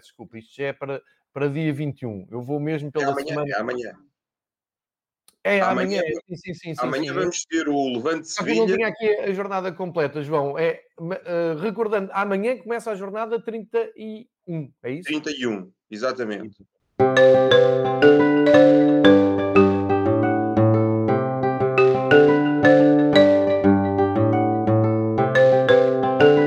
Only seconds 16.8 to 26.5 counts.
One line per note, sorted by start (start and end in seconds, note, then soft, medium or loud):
17.00 17.50 C3 medium
17.00 17.34 G4 medium
17.17 17.52 C5 medium
17.34 18.75 G4 medium
17.51 18.07 C3 medium
17.51 18.04 B4 medium
17.84 18.25 C4 medium
18.02 18.52 D3 medium
18.02 18.47 A4 medium
18.19 19.42 B4 medium
18.46 18.53 D5 medium
18.53 19.09 D3 medium
18.53 19.06 C5 medium
19.04 19.54 G2 medium
19.04 19.52 B4 medium
19.04 19.37 D5 medium
19.38 20.49 D5 medium
19.55 20.11 G2 medium
19.55 20.54 G4 medium
19.89 20.29 G4 medium
20.06 20.55 A2 medium
20.23 21.14 F#5 medium
20.57 21.13 A2 medium
20.74 22.06 A4 medium
21.08 21.59 C3 medium
21.08 21.42 G4 medium
21.43 22.84 G4 medium
21.60 22.16 C3 medium
21.78 22.12 G4 medium
21.94 22.34 C4 medium
22.11 22.62 D3 medium
22.11 22.63 A4 medium
22.28 23.51 B4 medium
22.63 23.18 D3 medium
22.63 23.16 C5 medium
22.79 24.47 D4 medium
23.13 23.63 G2 medium
23.13 23.47 D5 medium
23.13 24.47 D5 medium
23.47 24.58 D5 medium
23.64 24.20 G2 medium
23.98 24.39 G4 medium
24.16 24.66 A2 medium
24.33 25.24 F#5 medium
24.67 25.22 A2 medium
24.84 26.15 A4 medium
25.18 25.68 C3 medium
25.18 25.52 G4 medium
25.35 25.70 C5 medium
25.52 26.47 G4 medium
25.69 26.25 C3 medium
25.69 26.16 B4 medium
26.03 26.43 C4 medium
26.20 26.47 D3 medium
26.20 26.47 A4 medium
26.37 26.47 B4 medium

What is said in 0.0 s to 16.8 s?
desculpa, isto já é para, para dia 21. Eu vou mesmo pela é amanhã, semana. É amanhã. É, amanhã, amanhã sim, sim, sim, amanhã sim, vamos ter o Levante Sevilha. Eu não tinha aqui a jornada completa, João. É, uh, recordando, amanhã começa a jornada 31, é isso? 31, exatamente.